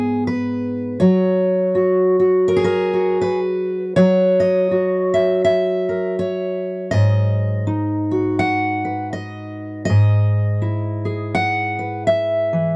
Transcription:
Already playing: G#2 B3 D#4 G#4
0.27 B4
1.00 F#3 C#5
1.75 F#4
2.20 F#4
2.48 A#4
2.56 G#4
2.64 A#4
2.93 F#4
3.21 B4
3.96 F#3 C#5
4.40 D#5
4.71 F#4
5.14 E5
5.45 E5
5.89 A#4
6.19 C#5
6.91 G#2 D#5
7.67 D#4
8.11 F#4
8.39 F#5
8.85 B4
9.13 D#5
9.85 D#5
9.90 G#2
10.62 E4
11.05 G#4
11.35 F#5
11.79 B4
12.07 E5
12.53 E3

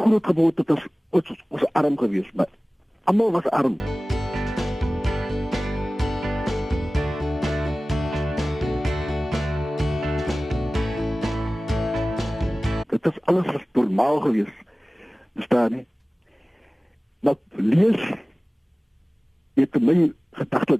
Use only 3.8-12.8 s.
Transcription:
Already playing: G1 D4 G4 A4 B4
3.86 G3 B3 D4 A4
4.10 G1 G3 B3 D4 A4, kick, closed hi-hat
4.34 G1 G3 B3 D4, snare
4.46 snare
4.56 G1 G3 B3 D4 A4, snare, closed hi-hat
4.81 E1 G3 B3, kick
5.04 G1 G3 B3 D4 A4, kick, closed hi-hat
5.29 G1 G3 B3 D4 A4
5.51 G1 G3 B3 D4 A4, snare, closed hi-hat
5.77 G3 B3
5.99 G1 G3 B3 D4 A4, kick, closed hi-hat
6.23 G1 G3 B3 D4
6.46 G1 G3 B3 D4, snare, closed hi-hat
6.51 A4
6.70 E1 G3 B3 D4 A4, kick
6.94 D2 D3 A3 D4 F#4 A4 D5, kick, closed hi-hat
7.20 D2 D3 A3 D4 F#4
7.42 D2 D3 A3 D4 F#4, snare, closed hi-hat
7.65 D3 A3 D4 F#4
7.89 D2 D3 A3 D4 F#4, kick, closed hi-hat
8.13 D2 D3 A3 D4, snare
8.37 D2 D3 A3 D4, snare, closed hi-hat
8.41 F#4
8.61 B1 D3 D4 F#4, kick
8.66 A3
8.85 D2 D3 A3 D4 F#4, kick, closed hi-hat
9.08 D2 D3 A3 D4 F#4
9.32 D2 D3 A3 D4 F#4, snare, closed hi-hat
9.56 D3 A3
9.78 D2 D3 A3 D4 F#4, kick, closed hi-hat
10.03 D2 D3 A3 D4
10.18 snare
10.25 D2 D3 A3 D4, closed hi-hat
10.29 F#4, snare
10.50 B1 D3 A3 D4 F#4, kick
10.74 A1 A2 E3 A3 C#4 E4 A4 C#5, kick, closed hi-hat
10.97 A1 A2 E3 A3 C#4 E4
11.21 A1 A2 E3 A3 C#4 E4, snare, closed hi-hat
11.47 A2 E3
11.68 A1 A2 E3 A3 C#4 E4, kick, closed hi-hat
11.94 A1 A2 E3 A3, snare
12.17 A1 A2 E3 A3 C#4 E4, snare, closed hi-hat
12.38 G1 A2 A3 C#4 E4, kick
12.43 E3
12.63 A1 A2 E3 A3 C#4 E4, kick, closed hi-hat

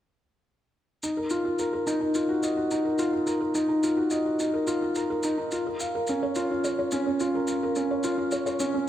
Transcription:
1.03 D#4, shaker
1.17 A#4
1.30 F4, shaker
1.45 F4
1.59 A#4, shaker
1.73 A#4
1.87 D#4, shaker
2.01 D#4
2.15 F4, shaker
2.29 F#4
2.43 D#5, shaker
2.57 F#4
2.71 D#4, shaker
2.85 A#4
2.99 F4, shaker
3.13 F4
3.27 A#4, shaker
3.41 A#4
3.55 D#4, shaker
3.69 D#4
3.83 F4, shaker
3.97 F#4
4.10 D#5, shaker
4.26 F#4
4.40 D#4, shaker
4.54 A#4
4.67 F4, shaker
4.82 F4
4.95 A#4, shaker
5.10 A#4
5.23 D#4, shaker
5.38 D#4
5.51 F4, shaker
5.67 A#4
5.80 F5, shaker
5.95 A#4
6.07 C#4, shaker
6.23 C#5
6.35 F4, shaker
6.51 F4
6.64 C#5, shaker
6.79 C#5
6.92 C#4, shaker
7.07 C#4
7.20 F4, shaker
7.35 A#4
7.48 F5, shaker
7.63 A#4
7.76 C#4, shaker
7.91 C#5
8.04 F4, shaker
8.18 F4
8.32 C#5, shaker
8.46 C#5, shaker
8.60 C#4, shaker
8.74 C#4

